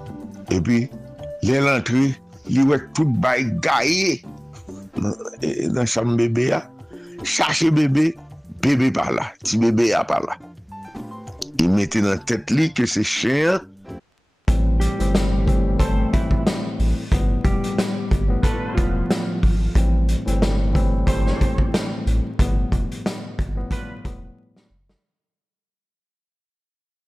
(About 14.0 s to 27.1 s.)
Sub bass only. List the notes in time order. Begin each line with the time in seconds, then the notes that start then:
14.48 A1
15.00 G1
15.79 G1
16.79 A1
17.12 G1
17.44 F1
18.11 G1
18.78 E1
19.43 G#1
19.75 A1
20.27 G1
21.07 G1
22.06 A1
22.39 G1
22.72 F1
23.39 G1
24.05 E1
24.70 F#1